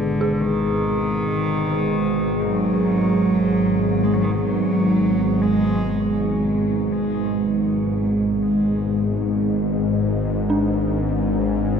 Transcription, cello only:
0.00 0.42 D3 medium
0.41 2.44 D#3 medium
2.43 4.05 F#3 medium
4.04 4.15 G#3 medium
4.14 4.24 F#3 medium
4.22 4.33 D#3 medium
4.31 4.40 F#3 medium
4.42 5.43 F#3 medium
5.42 6.16 G#3 medium

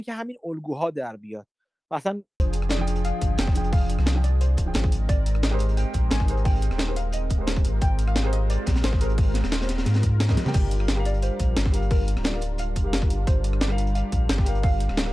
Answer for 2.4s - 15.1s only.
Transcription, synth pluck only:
2.40 2.72 C5 medium
2.71 3.06 D5 medium
3.05 3.36 F5 loud
3.39 3.74 G5 loud
3.73 4.25 F5 loud
4.24 4.41 D5 medium
4.41 4.88 C5 loud
5.09 5.44 D5 loud
5.43 5.78 D#5 medium
5.77 6.12 G5 loud
6.11 6.43 G#5 loud
6.45 6.98 G5 loud
6.96 7.04 F5 loud
7.14 7.61 D#5 loud
7.82 8.08 G5 loud
8.07 8.31 F5 loud
8.33 8.40 D#5 medium
8.50 8.85 D5 loud
8.84 9.00 C5 medium
9.01 10.16 A#4 medium
10.55 10.81 G5 loud
10.81 11.04 F5 loud
11.06 11.14 D5 medium
11.23 11.93 C5 medium
11.91 12.26 A#4 medium
12.25 12.57 D5 medium
12.60 13.07 F5 loud
13.27 13.62 C5 loud
13.61 13.96 D5 medium
13.95 14.30 F5 loud
14.29 14.64 G5 loud
14.63 15.11 F5 loud

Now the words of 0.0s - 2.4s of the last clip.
اینکه همین الگوها در بیاد. مثلا